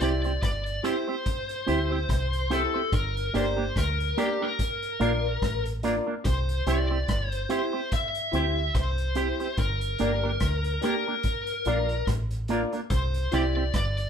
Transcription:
0.00 C2 C4 E4 G4 C5 D5 E5, closed hi-hat
0.24 C4 E4 G4 C5, closed hi-hat
0.42 G1 D5, kick, cross-stick, closed hi-hat
0.66 closed hi-hat
0.83 C4 E4 G4 C5 E5, closed hi-hat
1.08 C4 E4 G4 C5
1.26 kick, closed hi-hat
1.49 closed hi-hat
1.66 D2 C4 E4 G4 C5 E5, closed hi-hat
1.91 C4 E4 G4 C5
2.09 C2, kick, cross-stick, closed hi-hat
2.33 closed hi-hat
2.50 C4 E4 G4 A4 C5 E5, closed hi-hat
2.74 C4 E4 G4 C5 E5
2.92 G1 A#4, kick, closed hi-hat
3.17 closed hi-hat
3.34 G1 A#3 D4 G4 A#4 C5 D5, closed hi-hat
3.57 A#3 D4 G4 A#4
3.76 D2 A#4, kick, cross-stick, closed hi-hat
4.00 closed hi-hat
4.17 A#3 D4 G4 A#4 D5, closed hi-hat
4.41 A#3 D4 G4 A#4
4.59 kick, closed hi-hat
4.82 closed hi-hat
5.00 A#1 A#3 D4 F4 A#4 D5, closed hi-hat
5.42 A1, kick, cross-stick, closed hi-hat
5.65 closed hi-hat
5.83 A#3 D4 F4 A#4 D5, closed hi-hat
6.07 A#3 D4 F4 A#4 D5
6.25 C2 C5, kick, closed hi-hat
6.49 closed hi-hat
6.67 C2 C4 E4 G4 C5 D5 E5, closed hi-hat
6.91 C4 E4 G4 C5
7.08 G1, kick, cross-stick, closed hi-hat
7.29 C5, closed hi-hat
7.49 C4 E4 G4 C5 E5, closed hi-hat
7.73 C4 E4 G4 C5
7.92 E5, kick, closed hi-hat
8.15 closed hi-hat
8.32 D2 C4 E4 G4 C5 E5, closed hi-hat
8.75 C2 C5, kick, cross-stick, closed hi-hat
8.98 closed hi-hat
9.15 C4 E4 G4 C5 E5, closed hi-hat
9.40 C4 E4 G4 C5 E5, closed hi-hat
9.57 G1 A#4, kick, closed hi-hat
9.81 closed hi-hat
9.98 G1 A#3 D4 G4 A#4 D5, closed hi-hat
10.24 A#3 D4 G4 A#4
10.40 D2, kick, cross-stick, closed hi-hat
10.64 closed hi-hat
10.81 A#3 D4 G4 A#4 D5, closed hi-hat
11.08 A#3 D4 G4 A#4
11.23 kick, closed hi-hat
11.47 closed hi-hat
11.65 A#1 A#3 D4 F4 A#4 D5, closed hi-hat
11.89 closed hi-hat
12.07 A1, kick, cross-stick, closed hi-hat
12.31 closed hi-hat
12.48 A#3 D4 F4 A#4 D5, closed hi-hat
12.72 A#3 D4 F4 A#4 D5, closed hi-hat
12.90 C2 C5, kick, closed hi-hat
13.14 closed hi-hat
13.32 C2 C4 E4 G4 C5 D5 E5, closed hi-hat
13.57 C4 E4 G4 C5
13.73 G1 D5, kick, cross-stick, closed hi-hat
13.97 closed hi-hat

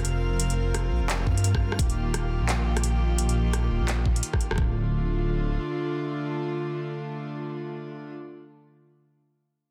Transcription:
Already playing: C4 F4 A#4 F5
0.04 F1, closed hi-hat
0.40 closed hi-hat
0.50 closed hi-hat
0.74 cross-stick, closed hi-hat
0.92 A#1
1.02 F1
1.10 clap, closed hi-hat
1.20 cross-stick
1.27 G2, kick
1.37 closed hi-hat
1.44 closed hi-hat
1.55 kick, cross-stick
1.72 cross-stick
1.79 D#1 D#3 A#3 G4, kick, closed hi-hat
1.90 closed hi-hat
2.14 cross-stick, closed hi-hat
2.31 D#1
2.42 A#1
2.49 clap, closed hi-hat
2.77 cross-stick, closed hi-hat
2.83 A#1, closed hi-hat
3.18 closed hi-hat
3.29 closed hi-hat
3.53 cross-stick, closed hi-hat
3.71 D#1
3.81 A#1
3.88 clap, closed hi-hat
3.99 cross-stick
4.06 kick
4.16 closed hi-hat
4.23 closed hi-hat
4.33 kick, cross-stick
4.41 closed hi-hat
4.51 F1, cross-stick
4.56 D1 A3, kick, cross-stick
4.58 D3 D4 F4, cross-stick
4.64 cross-stick

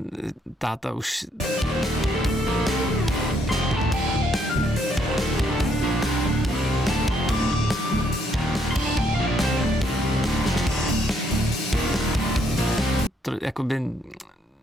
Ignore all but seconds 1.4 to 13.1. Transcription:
1.40 open hi-hat
1.44 C5
1.57 D5
1.62 D#1 D#2 A#2 D#3, kick
1.71 C5
1.83 A4, snare, open hi-hat
1.99 G4
2.04 D1 D2 A2 D3, kick
2.14 A4
2.24 D1 D2 A2 A4, kick, open hi-hat
2.46 A#1 A#2 F3 A#3
2.67 C2 C3 G3 C4, snare, open hi-hat
2.88 D1 D2 A2
3.08 D1 D2 A2 D3, kick, open hi-hat
3.30 D1 D2 A2
3.50 F1 F2 C3 F3 C6, snare
3.71 A1 A2 E3 A3, mid tom
3.78 A5, floor tom
3.92 D1 D2 A2 D3 G5, kick, crash
4.07 G5
4.13 D1 D2 A2
4.22 F5
4.34 G5, snare, open hi-hat
4.49 F5
4.55 D1 D2 A2
4.63 D5
4.76 C5, open hi-hat
4.91 D5
4.97 D#1 D#2 A#2 D#3, kick
5.08 C5
5.18 A4, snare, open hi-hat
5.35 G4
5.39 D1 D2 A2 D3, kick
5.50 A4
5.60 D1 D2 A2, kick, open hi-hat
5.64 D4
5.82 A#1 A#2 F3 A#3
6.02 C2 C3 G3 C4, snare, open hi-hat
6.25 D1 D2 A2
6.45 C2 C3 G3 C4, kick, open hi-hat
6.87 D1 D2 A2 D3 A5, snare, open hi-hat
7.08 F1 F2 C3 F3 C6, kick
7.29 D1 D2 A2 D3 D6, kick, crash
7.51 D1 D2 A2 D6
7.70 snare, open hi-hat
7.92 D1 D2 A2
8.12 open hi-hat
8.34 D#1 D#2 A#2 D#3, kick
8.55 snare, open hi-hat
8.72 C6, crash
8.76 D1 D2 A2 D3, kick
8.85 A5
8.97 D1 D2 A2 G5, kick
9.14 F5
9.19 A#1 A#2 F3 A#3
9.28 D5
9.39 C2 C3 G3 C4, snare, open hi-hat
9.43 C5
9.57 D5
9.62 D1 D2 A2
9.81 C2 C3 G3 C4, kick, open hi-hat
10.24 D1 D2 A2 D3, snare, open hi-hat
10.46 F1 F2 C3 F3, snare
10.56 snare
10.67 D1 D2 A2 D3, kick, crash
10.88 D1 D2 A2, open hi-hat
11.09 snare, open hi-hat
11.31 D1 D2 A2, open hi-hat
11.52 open hi-hat
11.73 D#1 D#2 A#2 D#3, kick
11.94 snare, open hi-hat
12.15 D1 D2 A2 D3, kick, open hi-hat
12.36 D1 D2 A2, kick, open hi-hat
12.57 A#1 A#2 F3 A#3, open hi-hat
12.77 C2 C3 G3 C4, snare, open hi-hat
12.99 D1 D2 A2, open hi-hat

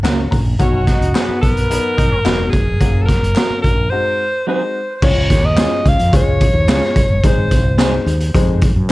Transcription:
0.03 C#2 F#3 A#3 C#4 F#4 A#4 F#5, snare, clap, closed hi-hat, tambourine
0.31 A#1 A#5, kick, open hi-hat, tambourine
0.59 B1 F#3 B3 C#4 D#4 F#4 C#5, kick, closed hi-hat, tambourine
0.87 D#4 D#5, kick, snare, closed hi-hat, tambourine
1.01 C#2, closed hi-hat
1.14 F#3 B3 D#4 F#4 G#4 B4, snare, clap, closed hi-hat, tambourine
1.28 muted fretless electric bass stroke
1.42 B1 A#4, kick, closed hi-hat, tambourine
1.57 closed hi-hat
1.70 F#3 B3 D#4 F#4 B4, closed hi-hat
1.97 B1 D#4 D#5, kick, closed hi-hat, tambourine
2.12 G#1
2.25 E1 F#3 B3 D#4 F#4 B4, snare, clap, closed hi-hat, tambourine
2.50 F1 G#4, kick, closed hi-hat, tambourine
2.80 F#1 F#3 A#3 C#4 F#4, kick, closed hi-hat, tambourine
3.02 A4 A#4
3.09 kick, snare, closed hi-hat, tambourine
3.23 F#1, closed hi-hat
3.36 F#3 A#3 C#4 F#4 A#4, snare, clap, closed hi-hat, tambourine
3.50 muted fretless electric bass stroke
3.62 A#1 A#4, kick, closed hi-hat, tambourine
3.90 G#3 C4 D#4 F#4 C5
4.47 F#3 G#3 C4 D#4 F#4 G#4 C5
4.96 C5
5.02 C#2 G#3 C#4 F4 G#4 C#5, kick, crash, tambourine
5.30 D#2, kick, snare, closed hi-hat, tambourine
5.45 D#5
5.57 G#3 C#4 F4 G#4 C#5, snare, clap, closed hi-hat, tambourine
5.85 C#2 F5, kick, closed hi-hat, tambourine
5.99 F2, closed hi-hat
6.13 C#2 G#3 C#4 F4 G#4 C#5, kick, closed hi-hat, tambourine
6.40 kick, closed hi-hat
6.53 D#2
6.67 C#2 G#3 C#4 F4 G#4 C#5, snare, clap, closed hi-hat, tambourine
6.83 snare
6.96 F#1, kick, closed hi-hat, tambourine
7.10 G1
7.23 G#1 G#3 C4 D#4 G#4 C5, kick, closed hi-hat, tambourine
7.51 C2, kick, closed hi-hat, tambourine
7.78 G#3 C4 D#4 G#4 C5, snare, clap, closed hi-hat, tambourine
8.06 D#2, closed hi-hat, tambourine
8.20 closed hi-hat
8.34 F2 G#3 C4 D#4 G#4 C5, kick, closed hi-hat
8.61 kick, closed hi-hat, tambourine
8.76 F#2

